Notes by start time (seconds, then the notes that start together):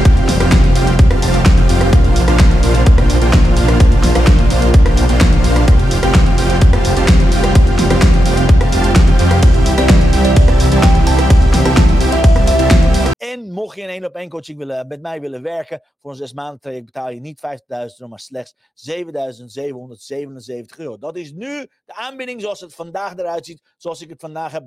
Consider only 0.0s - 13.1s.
Already playing: C3 F3 G3 G4
0.05 F1 C4 F4 G4 F5 G5, kick, closed hi-hat
0.17 closed hi-hat
0.29 snare, open hi-hat
0.40 F1 C4 F4 G4 F5 G5, cross-stick, closed hi-hat
0.52 kick, snare, closed hi-hat
0.64 closed hi-hat
0.76 F1 C4 F4 G4 F5 G5, open hi-hat
0.87 closed hi-hat
0.99 kick, closed hi-hat
1.11 F1 C4 F4 G4 F5 A5, cross-stick, closed hi-hat
1.22 F1 C4 F4 G4 F5 A5, open hi-hat
1.34 closed hi-hat
1.46 kick, snare, closed hi-hat
1.58 F1 C4 F4 G4 F5 G5, closed hi-hat
1.69 F1 C4 F4 G4 F5 G5, open hi-hat
1.81 cross-stick, closed hi-hat
1.93 A#1 A#3 D4 F4 C5 F5, kick, closed hi-hat
2.04 closed hi-hat
2.16 open hi-hat
2.28 A#1 A#3 D4 F4 C5 F5, cross-stick, closed hi-hat
2.40 kick, snare, closed hi-hat
2.51 closed hi-hat
2.63 A#1 A#3 D4 F4 C5 F5, open hi-hat
2.75 closed hi-hat
2.86 kick, closed hi-hat
2.98 A#1 A#3 D4 F4 C5 G5, cross-stick, closed hi-hat
3.10 open hi-hat
3.22 A#1 A#3 D4 F4 C5 G5, closed hi-hat
3.33 A#1 A#3 D4 F4 C5 F5, kick, snare, closed hi-hat
3.45 closed hi-hat
3.57 open hi-hat
3.68 cross-stick, closed hi-hat
3.80 A#1 A#3 D4 F4 C5 F5, kick, closed hi-hat
3.92 closed hi-hat
4.04 snare, open hi-hat
4.15 A#1 A#3 D4 F4 C5 F5, cross-stick, closed hi-hat
4.27 kick, snare, closed hi-hat
4.39 closed hi-hat
4.50 A#1 A#3 D4 F4 C5 F5, open hi-hat
4.62 closed hi-hat
4.74 kick, closed hi-hat
4.86 A#1 A#3 D4 F4 C5 G5, cross-stick, closed hi-hat
4.97 open hi-hat
5.09 A#1 A#3 D4 F4 C5 G5, closed hi-hat
5.21 A#1 A#3 D4 F4 C5 F5, kick, snare, closed hi-hat
5.33 closed hi-hat
5.44 open hi-hat
5.56 cross-stick, closed hi-hat
5.68 F1 C3 F3 G3 C4 F4 G4 F5 G5, kick, closed hi-hat
5.79 closed hi-hat
5.91 open hi-hat
6.03 F1 C4 F4 G4 F5 G5, cross-stick, closed hi-hat
6.15 kick, snare, closed hi-hat
6.26 closed hi-hat
6.38 F1 C4 F4 G4 F5 G5, open hi-hat
6.50 closed hi-hat
6.61 kick, closed hi-hat
6.73 F1 C4 F4 G4 F5 A5, cross-stick, closed hi-hat
6.85 open hi-hat
6.97 F1 C4 F4 G4 F5 A5, closed hi-hat
7.08 F1 C4 F4 G4 F5 G5, kick, snare, closed hi-hat
7.20 closed hi-hat
7.32 open hi-hat
7.44 cross-stick, closed hi-hat
7.55 F1 C4 F4 G4 F5 G5, kick, closed hi-hat
7.67 closed hi-hat
7.79 snare, open hi-hat
7.90 F1 C4 F4 G4 F5 G5, cross-stick, closed hi-hat
8.02 kick, snare, closed hi-hat
8.14 closed hi-hat
8.26 F1 C4 F4 G4 F5 G5, open hi-hat
8.37 closed hi-hat
8.49 kick, closed hi-hat
8.61 F1 C4 F4 G4 F5 A5, cross-stick, closed hi-hat
8.72 F1 C4 F4 G4 F5 A5, open hi-hat
8.84 closed hi-hat
8.96 kick, snare, closed hi-hat
9.07 F1 C4 F4 G4 F5 G5, closed hi-hat
9.19 F2 C4 F4 G4 F5 G5, open hi-hat
9.31 cross-stick, closed hi-hat
9.43 C2 E3 G3 C4 E4 G4 E5 G5, kick, closed hi-hat, ride
9.54 closed hi-hat
9.66 open hi-hat
9.78 C2 C4 E4 G4 D5 E5 G5, cross-stick, closed hi-hat
9.89 kick, snare, closed hi-hat, ride
10.01 closed hi-hat
10.13 C2 C4 E4 G4 E5 G5, open hi-hat
10.25 D5, closed hi-hat
10.36 kick, closed hi-hat, ride
10.48 C2 C4 E4 G4 E5 A5, cross-stick, closed hi-hat
10.60 open hi-hat
10.72 C2 C4 E4 G4 E5 A5, closed hi-hat
10.83 C2 C4 E4 G4 E5 G5, kick, snare, closed hi-hat, ride
10.95 closed hi-hat
11.07 A5, open hi-hat
11.19 cross-stick, closed hi-hat
11.30 C2 C4 E4 G4 E5 G5, kick, closed hi-hat, ride
11.42 closed hi-hat
11.54 snare, open hi-hat
11.65 C2 C4 E4 G4 E5 G5 A5, cross-stick, closed hi-hat
11.77 A5, kick, snare, closed hi-hat, ride
11.89 closed hi-hat
12.01 C2 C4 E4 G4 E5 G5, open hi-hat
12.12 E5, closed hi-hat
12.24 kick, closed hi-hat, ride
12.36 C2 C4 E4 G4 E5 A5, cross-stick, closed hi-hat
12.47 E5, open hi-hat
12.59 C2 C4 E4 G4 E5 A5, closed hi-hat
12.71 C2 C4 E4 G4 E5 G5, kick, snare, closed hi-hat, ride
12.83 closed hi-hat
12.94 open hi-hat
13.06 cross-stick, closed hi-hat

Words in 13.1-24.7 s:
En mocht je een één op één coaching willen, met mij willen werken voor een zes maanden traject betaal je niet 50.000 euro, maar slechts 7777 euro. Dat is nu de aanbieding zoals het vandaag eruit ziet, zoals ik het vandaag heb